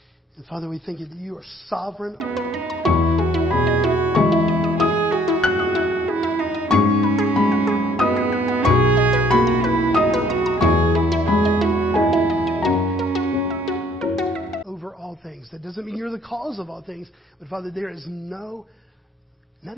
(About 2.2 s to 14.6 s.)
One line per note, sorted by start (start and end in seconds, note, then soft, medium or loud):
2.20 2.55 B3 medium
2.20 2.83 F#4 medium
2.20 2.84 A#4 soft
2.20 2.84 D#5 medium
2.20 2.31 D#5 medium
2.20 2.90 D#6 medium
2.20 2.50 F#6 loud
2.37 2.47 B4 medium
2.53 2.86 D#4 medium
2.53 2.64 A#5 medium
2.70 2.80 A#5 medium
2.85 4.76 E2 medium
2.85 2.95 E4 loud
2.85 3.20 E4 medium
2.85 3.46 C#6 loud
3.18 3.52 F#4 medium
3.18 3.28 G#4 medium
3.34 3.44 E4 loud
3.51 4.55 B2 medium
3.51 3.85 G#4 medium
3.51 4.12 B5 medium
3.67 3.77 D#5 medium
3.84 3.93 E4 loud
3.84 4.17 F#4 medium
4.15 6.68 E3 medium
4.15 6.68 G#3 medium
4.15 4.79 E4 medium
4.15 4.26 G#4 medium
4.15 6.68 D#5 medium
4.15 4.76 C#6 loud
4.32 4.42 E4 loud
4.48 4.58 D#5 medium
4.64 4.74 D#5 medium
4.79 4.90 E4 loud
4.79 5.13 G#4 loud
4.79 5.40 D#6 loud
5.11 6.10 F#4 medium
5.11 5.22 G#4 medium
5.28 5.38 E4 loud
5.44 6.36 F#6 loud
5.59 5.69 D#5 medium
5.75 5.85 E4 loud
6.08 6.41 E4 loud
6.08 6.18 G#4 medium
6.23 6.33 E4 loud
6.39 6.71 D#4 medium
6.39 6.49 D#5 medium
6.55 6.65 D#5 medium
6.71 8.62 G#2 medium
6.71 7.98 C#4 loud
6.71 6.82 G#4 loud
6.71 7.32 C#6 loud
7.03 7.13 B4 medium
7.18 7.29 G#4 loud
7.36 8.40 G#3 medium
7.36 7.97 B5 loud
7.52 7.62 F#5 medium
7.67 7.77 G#4 loud
7.99 8.67 B3 loud
7.99 8.62 F#4 medium
7.99 8.10 B4 medium
7.99 8.62 D#5 medium
7.99 8.61 D#6 loud
8.17 8.26 G#4 medium
8.32 8.42 F#5 medium
8.48 8.58 F#5 medium
8.65 10.59 B1 medium
8.65 9.32 G#4 loud
8.65 8.75 B4 loud
8.65 9.26 C#6 loud
8.97 9.07 D#5 medium
9.13 9.23 B4 loud
9.30 10.37 A#3 medium
9.30 9.64 F#4 loud
9.30 9.93 B5 loud
9.47 9.57 A#5 medium
9.62 9.97 E4 loud
9.62 9.74 B4 loud
9.94 10.30 D#4 medium
9.94 10.58 F#4 medium
9.94 10.07 D#5 medium
9.94 10.59 D#5 medium
9.94 10.57 D#6 loud
10.14 10.23 B4 loud
10.29 10.60 F#4 medium
10.29 10.40 A#5 medium
10.46 10.56 A#5 medium
10.61 12.59 E2 medium
10.61 10.72 E4 loud
10.61 10.96 G#4 loud
10.61 11.23 C#6 loud
10.95 11.28 E4 medium
10.95 11.05 G#4 medium
11.12 11.22 E4 loud
11.27 12.36 G#3 medium
11.27 11.63 G#4 medium
11.27 11.91 B5 medium
11.45 11.55 D#5 medium
11.61 11.71 E4 loud
11.61 11.96 F#4 medium
11.94 12.67 E4 medium
11.94 12.60 E4 medium
11.94 12.06 G#4 medium
11.94 12.60 D#5 medium
11.94 12.59 G#5 medium
12.13 12.23 E4 loud
12.30 12.40 D#5 medium
12.47 12.57 D#5 medium
12.62 14.63 F#2 medium
12.62 14.36 C#4 medium
12.62 12.75 F#4 medium
12.62 13.96 A#5 medium
12.99 13.09 A#4 medium
13.15 13.25 F#4 loud
13.33 14.42 C#4 medium
13.50 13.60 E5 medium
13.68 13.78 F#4 medium
14.01 14.63 E4 medium
14.01 14.11 A#4 medium
14.01 14.63 C#5 medium
14.18 14.28 F#4 loud
14.35 14.45 E5 medium
14.53 14.63 E5 medium